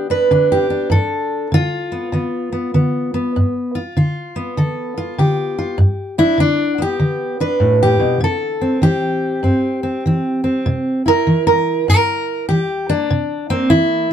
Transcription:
Already playing: D3 B3 G4
0.10 D4 B4
0.31 D3 D4
0.52 G4
0.70 D4
0.90 G2 A4
1.52 D3 F4
1.92 B3
2.12 D3 B3
2.52 B3
2.74 D3 B3
3.14 B3
3.36 G2
3.75 F4
3.97 D3 F4
4.36 B3
4.57 D3 A4
4.97 F4
5.18 D3 G4
5.58 F4
5.78 G2
6.18 D4 E4
6.38 D3 D4
6.78 B3 G4
6.99 D3
7.40 D4 B4
7.60 A2
7.83 G4
8.00 B2
8.21 C3 A4
8.61 C4
8.82 E3 G4
9.43 G2 C4
9.83 C4
10.06 E3 C4
10.44 C4
10.66 C3
11.06 E4 A#4
11.27 E3
11.47 A#4
11.88 G2 A#4
12.49 E3 G4
12.89 A#3 D4
13.10 C3
13.50 A#3 C4
13.70 E3 E4

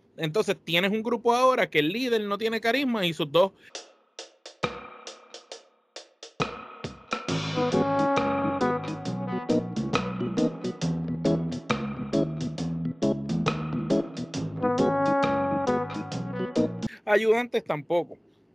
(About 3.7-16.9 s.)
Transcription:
3.75 closed hi-hat
4.19 closed hi-hat
4.46 closed hi-hat
4.63 kick, cross-stick, closed hi-hat
5.07 closed hi-hat
5.34 closed hi-hat
5.52 closed hi-hat
5.96 closed hi-hat
6.23 closed hi-hat
6.40 kick, cross-stick, closed hi-hat
6.84 kick, closed hi-hat
7.11 cross-stick, closed hi-hat
7.28 G#1, closed hi-hat, crash, low conga
7.55 G#2 D#3 B3
7.72 G#1 G#3 B3 C#4 F#4, closed hi-hat, low conga
7.99 G#2 D#3, closed hi-hat
8.16 F#1, kick, cross-stick, closed hi-hat, high conga
8.44 G#2 D#3
8.61 G#1 G#3 B3 F#4, closed hi-hat
8.88 G#2 D#3, closed hi-hat
9.05 B1, closed hi-hat, low conga
9.32 B2 F#3
9.49 A#1 A#3 B3 D#4, closed hi-hat
9.76 C#2, closed hi-hat, high conga
9.93 B1, kick, cross-stick, closed hi-hat
10.20 B2 F#3, high conga
10.37 A#3 B3 D#4, closed hi-hat, low conga
10.64 B2 F#3, closed hi-hat
10.81 E2, closed hi-hat, low conga
11.08 E2 B2
11.25 E2 G#3 C#4 E4, closed hi-hat, low conga
11.52 E2 B2, closed hi-hat
11.70 C#2, kick, cross-stick, closed hi-hat, high conga
11.97 E2 B2
12.13 D#2 G#3 C#4 E4, closed hi-hat
12.41 E2 B2, closed hi-hat
12.58 E2, closed hi-hat, low conga
12.85 E2 B2
13.02 C#2 G#3 C#4 E4, closed hi-hat
13.29 E2, closed hi-hat, high conga
13.46 D#2, kick, cross-stick, closed hi-hat
13.73 E2 B2, high conga
13.90 G#3 C#4 E4, closed hi-hat, low conga
14.17 E2 B2, closed hi-hat
14.34 G#1, closed hi-hat, low conga
14.62 G#2 D#3 B3
14.78 G#1 G#3 B3 C#4 F#4, closed hi-hat, low conga
15.06 G#2 D#3, closed hi-hat
15.23 F#1, kick, cross-stick, closed hi-hat, high conga
15.51 G#2 D#3
15.67 G#1 G#3 B3 F#4, closed hi-hat
15.94 G#2 D#3, closed hi-hat
16.12 B1, closed hi-hat, low conga
16.39 B2 F#3
16.56 A#1 A#3 B3 D#4, closed hi-hat
16.82 closed hi-hat, high conga

